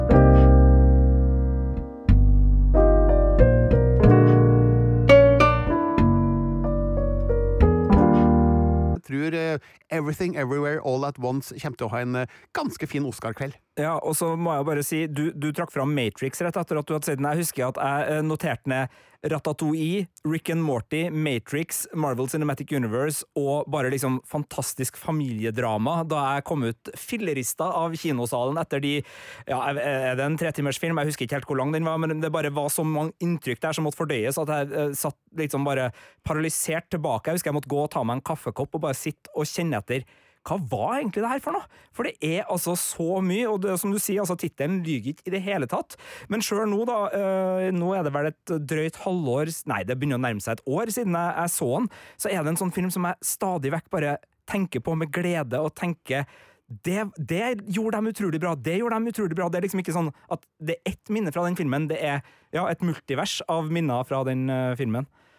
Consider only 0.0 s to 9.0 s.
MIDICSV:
0, 0, Header, 1, 5, 480
1, 0, Start_track
1, 0, Tempo, 985222
1, 53, Time_signature, 4, 2, 24, 8
1, 1972, Tempo, 970874
1, 4398, End_track
2, 0, Start_track
2, 0, Title_t, "Hollow-body jazz guitar"
2, 0, Program_c, 0, 26
2, 2489, Note_on_c, 0, 61, 58
2, 2490, Note_on_c, 0, 73, 58
2, 2625, Note_off_c, 0, 73, 0
2, 2626, Note_off_c, 0, 61, 0
2, 2641, Note_on_c, 0, 74, 77
2, 2644, Note_on_c, 0, 62, 65
2, 2793, Note_off_c, 0, 74, 0
2, 2794, Note_off_c, 0, 62, 0
2, 4398, End_track
3, 0, Start_track
3, 0, Title_t, "Grand piano"
3, 0, Program_c, 1, 0
3, 0, Control_c, 1, 64, 127
3, 0, Note_on_c, 1, 59, 47
3, 0, Note_on_c, 1, 62, 47
3, 0, Note_on_c, 1, 63, 45
3, 0, Note_on_c, 1, 65, 56
3, 0, Note_on_c, 1, 67, 39
3, 0, Note_on_c, 1, 71, 37
3, 0, Note_on_c, 1, 74, 40
3, 44, Note_on_c, 1, 58, 50
3, 50, Note_on_c, 1, 60, 45
3, 52, Note_off_c, 1, 62, 0
3, 52, Note_off_c, 1, 63, 0
3, 59, Control_c, 1, 64, 0
3, 59, Note_on_c, 1, 63, 40
3, 60, Note_off_c, 1, 71, 0
3, 61, Note_off_c, 1, 65, 0
3, 63, Note_off_c, 1, 59, 0
3, 63, Note_off_c, 1, 67, 0
3, 67, Note_on_c, 1, 67, 51
3, 146, Note_off_c, 1, 74, 0
3, 158, Control_c, 1, 64, 127
3, 1326, Note_off_c, 1, 63, 0
3, 1334, Note_on_c, 1, 63, 40
3, 1338, Note_on_c, 1, 75, 41
3, 1341, Note_off_c, 1, 67, 0
3, 1343, Note_on_c, 1, 65, 34
3, 1349, Note_on_c, 1, 67, 43
3, 1505, Note_on_c, 1, 74, 46
3, 1583, Note_off_c, 1, 75, 0
3, 1656, Note_on_c, 1, 72, 46
3, 1799, Note_off_c, 1, 74, 0
3, 1815, Note_on_c, 1, 70, 45
3, 1901, Note_off_c, 1, 72, 0
3, 1948, Note_on_c, 1, 56, 50
3, 1958, Note_off_c, 1, 58, 0
3, 1966, Note_on_c, 1, 58, 48
3, 1969, Note_off_c, 1, 60, 0
3, 1969, Note_off_c, 1, 63, 0
3, 1974, Note_off_c, 1, 65, 0
3, 1976, Note_off_c, 1, 67, 0
3, 1977, Control_c, 1, 64, 0
3, 1984, Note_on_c, 1, 50, 50
3, 2003, Note_on_c, 1, 66, 57
3, 2061, Note_off_c, 1, 70, 0
3, 2070, Control_c, 1, 64, 127
3, 2773, Note_on_c, 1, 62, 41
3, 2789, Note_on_c, 1, 64, 46
3, 3254, Note_on_c, 1, 74, 39
3, 3417, Note_on_c, 1, 73, 39
3, 3502, Note_off_c, 1, 74, 0
3, 3576, Note_on_c, 1, 70, 45
3, 3716, Note_off_c, 1, 73, 0
3, 3740, Note_on_c, 1, 68, 47
3, 3823, Note_off_c, 1, 70, 0
3, 3874, Note_on_c, 1, 55, 47
3, 3881, Note_off_c, 1, 56, 0
3, 3882, Note_off_c, 1, 58, 0
3, 3889, Note_on_c, 1, 58, 39
3, 3893, Note_off_c, 1, 62, 0
3, 3899, Note_off_c, 1, 50, 0
3, 3899, Control_c, 1, 64, 0
3, 3901, Note_off_c, 1, 64, 0
3, 3908, Note_off_c, 1, 66, 0
3, 3908, Note_on_c, 1, 62, 43
3, 3927, Note_on_c, 1, 65, 51
3, 3984, Note_off_c, 1, 68, 0
3, 3984, Control_c, 1, 64, 127
3, 4398, Note_off_c, 1, 55, 0
3, 4398, Note_off_c, 1, 58, 0
3, 4398, Note_off_c, 1, 62, 0
3, 4398, Note_off_c, 1, 65, 0
3, 4398, End_track
4, 0, Start_track
4, 0, Title_t, "Upright bass"
4, 0, Program_c, 2, 32
4, 51, Note_on_c, 2, 36, 66
4, 840, Note_off_c, 2, 36, 0
4, 1016, Note_on_c, 2, 31, 67
4, 1632, Note_off_c, 2, 31, 0
4, 1649, Note_on_c, 2, 34, 56
4, 1799, Note_off_c, 2, 34, 0
4, 1807, Note_on_c, 2, 35, 60
4, 1957, Note_off_c, 2, 35, 0
4, 1965, Note_on_c, 2, 34, 74
4, 2750, Note_off_c, 2, 34, 0
4, 2927, Note_on_c, 2, 30, 71
4, 3712, Note_off_c, 2, 30, 0
4, 3730, Note_on_c, 2, 40, 65
4, 3879, Note_off_c, 2, 40, 0
4, 3889, Note_on_c, 2, 39, 74
4, 4398, Note_off_c, 2, 39, 0
4, 4398, End_track
5, 0, Start_track
5, 0, Title_t, "Muted upright bass strokes"
5, 861, Note_on_c, 9, 29, 33
5, 910, Note_off_c, 9, 29, 0
5, 2772, Note_on_c, 9, 29, 32
5, 2822, Note_off_c, 9, 29, 0
5, 4398, End_track
0, 0, End_of_file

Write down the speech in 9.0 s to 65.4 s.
jeg tror uh, Everything Everywhere All At Once kommer til å ha en uh, ganske fin Oscar-kveld. Ja, og så må jeg bare si, du, du trakk fram Matrix rett etter at du hadde sett den. Jeg husker at jeg eh, noterte ned Ratatouille, Rick and Morty, Matrix, Marvel Cinematic Universe og bare liksom fantastisk familiedrama da jeg kom ut fillerista av kinosalen etter de ja, Er det en tretimersfilm? Jeg husker ikke helt hvor lang den var, men det bare var så mange inntrykk der som måtte fordøyes at jeg uh, satt liksom bare paralysert tilbake. Jeg husker jeg måtte gå og ta meg en kaffekopp og bare sitte og kjenne etter hva var egentlig det her for noe? For det er altså så mye, og det, som du sier, altså tittelen lyver ikke i det hele tatt. Men sjøl nå, da, øh, nå er det vel et drøyt halvår, nei, det begynner å nærme seg et år siden jeg, jeg så den, så er det en sånn film som jeg stadig vekk bare tenker på med glede, og tenker det, det, gjorde de utrolig bra. Det gjorde de utrolig bra. Det er liksom ikke sånn at det er ett minne fra den filmen, det er ja, et multivers av minner fra den uh, filmen.